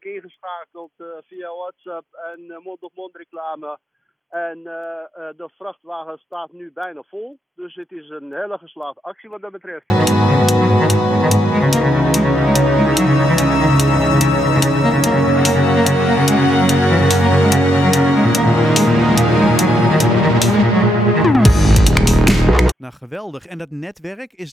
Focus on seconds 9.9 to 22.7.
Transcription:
Already playing: supersaw synth G#2 D#3 F#3 B3, string section F#4 B4 G#5
9.97 cello D#3
10.07 cello G#2, closed hi-hat
10.18 cello G#2
10.28 cello C#3
10.38 cello G#2
10.49 cello G#2, closed hi-hat
10.59 cello F#3
10.69 cello G#2
10.80 cello D#3
10.90 cello G#2, closed hi-hat
11.00 cello G#2
11.11 cello G#2
11.21 cello D#3
11.31 cello G#2, closed hi-hat
11.42 cello G#2
11.52 supersaw synth C#2 C#3 E3 D#4, cello G#3, string section D#4
11.62 cello C#3
11.73 cello A#3, closed hi-hat
11.83 cello C#3
11.93 cello C#3
12.04 cello C#3
12.14 cello G#3, closed hi-hat
12.24 cello C#3, string section C#5
12.35 cello C#3
12.45 cello G#3
12.55 cello C#3, closed hi-hat
12.66 cello C#3
12.76 cello G#3
12.86 cello C#3
12.92 string section E6
12.97 cello F#3, closed hi-hat
13.07 cello C#3
13.17 cello C#3
13.28 cello E3
13.38 cello C#3, closed hi-hat
13.49 cello C#3
13.59 cello D#3
13.69 cello C#3
13.80 cello C#3, closed hi-hat
13.90 cello C#3
14.00 cello C#3
14.11 cello C#3
14.21 cello C#3, closed hi-hat
14.31 cello C#3
14.42 cello C#3
14.52 cello C#3
14.62 cello C#3, closed hi-hat
14.73 cello C#3
14.83 supersaw synth F#2 F#3 A#3 C#4, cello A#3, string section C#4, riser
14.93 cello C#3
15.04 cello A#3, closed hi-hat
15.14 cello C#3
15.24 cello C#3
15.35 cello C#3, string section F#5
15.45 cello A#3, open hi-hat
15.53 cello C#3, string section A#4
15.66 cello C#3
15.76 cello A#3
15.86 cello C#3, closed hi-hat
15.97 cello C#3
16.07 cello A#3
16.18 cello C#3
16.28 cello G#3, closed hi-hat
16.38 cello C#3
16.49 cello C#3
16.59 cello F#3
16.69 cello C#3, closed hi-hat
16.80 cello C#3
16.90 cello E3
17.00 cello C#3
17.11 cello C#3, open hi-hat
17.21 cello A#3
17.31 cello C#3
17.42 cello G#3
17.52 cello C#3, closed hi-hat
17.62 cello C#3
17.73 cello C#3
17.83 cello F#3
17.93 cello C#3, closed hi-hat
18.04 cello C#3
18.14 supersaw synth D#2 D#3 G#3 A#3, cello G#3, string section D#4
18.25 cello A#2
18.35 cello A#3, closed hi-hat
18.45 cello A#2
18.55 cello A#2
18.66 cello A#2
18.76 cello G#3, open hi-hat
18.87 cello A#2
18.97 cello A#2, string section G#5
19.07 cello G#3
19.18 cello A#2, closed hi-hat
19.28 cello A#2
19.38 cello G#3
19.49 cello A#2
19.59 cello F#3, closed hi-hat
19.69 cello A#2
19.80 cello A#2
19.90 cello D#3
20.00 cello A#2, closed hi-hat
20.11 cello A#2
20.21 cello D#3
20.31 cello A#2
20.42 cello A#2, open hi-hat
20.52 cello G#3
20.62 cello A#2, swell
20.73 cello F#3
20.83 cello A#2
20.93 cello A#2
21.04 cello A#2
21.14 cello D#3
21.24 cello A#2, high tom
21.35 cello A#2, mid tom
21.45 wobble bass G#1, supersaw synth D#3 G#3 D#4, synth stab G#3 D#4 G#4, kick, closed hi-hat, crash, impact
21.76 string section G#4, kick, closed hi-hat
21.87 wobble bass D#1, closed hi-hat
21.97 finger snap
22.07 open hi-hat
22.28 snare, closed hi-hat
22.49 wobble bass B1
22.59 finger snap

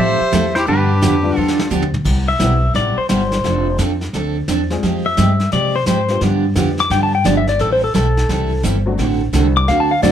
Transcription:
Already playing: steel-string acoustic guitar F3 A3 C4
0.00 upright bass A2, steel-string acoustic guitar E4 A4, electric slide guitar G4 E5, fiddle C5
0.21 muted upright bass stroke
0.32 upright bass E2, steel-string acoustic guitar F3 A3 C4 E4 A4, snare, hi-hat pedal
0.55 electric slide guitar E4 C5, fiddle G4, snare
0.67 upright bass G2, steel-string acoustic guitar D3 F3 B3 D4 G4, electric slide guitar D4 B4, fiddle G4, brush sweep
1.02 upright bass F2, steel-string acoustic guitar D3 F3 B3 D4 G4, snare, hi-hat pedal
1.23 honky-tonk piano D3 G3 B3 D4 F4
1.36 upright bass E2, steel-string acoustic guitar D3 F3 B3 D4 G4, fiddle F4, electric slide guitar A4
1.48 snare
1.59 snare
1.70 upright bass D2, steel-string acoustic guitar D3 F3 B3 D4 G4, floor tom, hi-hat pedal
1.82 floor tom
1.94 mid tom
2.05 upright bass C2, steel-string acoustic guitar C3 G3 B3 E4 G4, brush sweep, kick, snare, crash
2.28 pedal steel guitar E5
2.39 upright bass B1, steel-string acoustic guitar C3 G3 B3 E4 G4, honky-tonk piano E3 G3 B3 C4 E4, snare, hi-hat pedal
2.74 upright bass A1, steel-string acoustic guitar C3 G3 B3 E4 G4, pedal steel guitar D5, brush sweep, snare
2.97 pedal steel guitar C5, muted upright bass stroke
3.09 upright bass G1, steel-string acoustic guitar C3 G3 B3 E4 G4, pedal steel guitar C5, snare, hi-hat pedal
3.32 snare
3.44 upright bass F1, steel-string acoustic guitar F3 C4 D4 A4, honky-tonk piano F3 A3 C4 D4 F4, brush sweep, snare
3.78 upright bass F2, steel-string acoustic guitar F3 C4 D4 A4, snare, hi-hat pedal
4.01 snare
4.13 upright bass D2, steel-string acoustic guitar F3 C4 D4 A4, brush sweep, snare
4.48 upright bass E2, steel-string acoustic guitar F3 C4 D4 A4, snare, hi-hat pedal
4.70 honky-tonk piano G3 G#3 C4 F4 G#4, snare
4.83 upright bass F2, steel-string acoustic guitar F3 G#3 C4 G4, brush sweep, snare
5.06 pedal steel guitar E5
5.17 upright bass G2, steel-string acoustic guitar F3 G#3 C4 G4, snare, hi-hat pedal
5.40 snare
5.52 upright bass C3, steel-string acoustic guitar F3 G#3 C4 G4, pedal steel guitar D5, brush sweep, snare
5.76 pedal steel guitar C5
5.86 upright bass G#2, steel-string acoustic guitar F3 G#3 C4 G4, pedal steel guitar C5, snare, hi-hat pedal
6.08 honky-tonk piano G3 B3 D4 F4 G4, snare
6.21 upright bass G2, steel-string acoustic guitar D3 F3 B3 D4 G4, brush sweep, snare
6.55 upright bass F2, steel-string acoustic guitar D3 F3 B3 D4 G4, honky-tonk piano G3 B3 D4 F4 G4, snare, hi-hat pedal
6.78 pedal steel guitar D6, snare
6.90 upright bass G2, steel-string acoustic guitar D3 F3 B3 D4 G4, pedal steel guitar G5, brush sweep, snare
7.03 pedal steel guitar A5
7.15 pedal steel guitar G5
7.24 upright bass G1, steel-string acoustic guitar D3 F3 B3 D4 G4, pedal steel guitar D5, snare, hi-hat pedal
7.37 pedal steel guitar E5
7.47 pedal steel guitar D5, snare
7.59 upright bass A1, steel-string acoustic guitar E3 G3 C4 E4 A4, pedal steel guitar A4, brush sweep, snare
7.72 pedal steel guitar C5
7.84 pedal steel guitar A4
7.94 upright bass B1, steel-string acoustic guitar E3 G3 C4 E4 A4, pedal steel guitar A4, snare, hi-hat pedal
8.17 snare
8.29 upright bass C2, steel-string acoustic guitar E3 G3 C4 E4 A4, brush sweep, snare
8.63 upright bass G1, steel-string acoustic guitar E3 G3 C4 E4 A4, snare, hi-hat pedal
8.86 honky-tonk piano F#3 A3 C4 D4 F#4
8.98 upright bass A1, steel-string acoustic guitar D3 A3 C4 F#4 A4, brush sweep, snare
9.33 upright bass C2, steel-string acoustic guitar D3 A3 C4 F#4 A4, snare, hi-hat pedal
9.57 pedal steel guitar D6
9.68 upright bass D2, steel-string acoustic guitar D3 A3 C4 F#4 A4, pedal steel guitar F5, brush sweep, snare
9.80 pedal steel guitar A5
9.91 pedal steel guitar F5
10.02 upright bass F#2, steel-string acoustic guitar D3 A3 C4 F#4 A4, honky-tonk piano F#3 A3 C4 D4 F#4, pedal steel guitar D5, snare, hi-hat pedal

